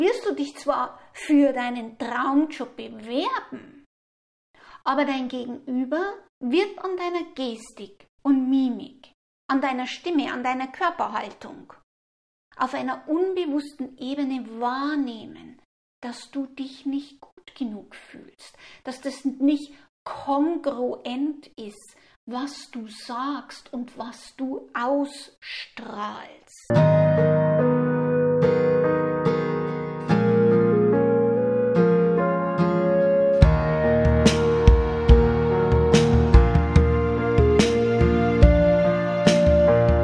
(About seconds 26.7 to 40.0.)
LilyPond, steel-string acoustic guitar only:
\new Staff \with { instrumentName = "Steel-string acoustic guitar" } { \time 4/4 \key bes \phrygian \tempo 4 = 72 <aes, ees ges ces' ees' aes'>2 <ges ces' ees' aes'>4 <ges ces' ees' aes'>4 | <bes, f aes des' aes'>2 <f aes des' aes'>4 <f aes des' aes'>4 | <ees bes ees' ges'>2 <ees bes ees' ges'>4 <ees bes ees' ges'>8 <bes, f bes d' f'>8~ | <bes, f bes d' f'>4. <bes d' f'>8 <f bes d' f'>4 <f bes d' f'>4 | }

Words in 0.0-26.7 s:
wirst du dich zwar für deinen Traumjob bewerben, aber dein Gegenüber wird an deiner Gestik und Mimik, an deiner Stimme, an deiner Körperhaltung auf einer unbewussten Ebene wahrnehmen, dass du dich nicht gut genug fühlst, dass das nicht kongruent ist, was du sagst und was du ausstrahlst.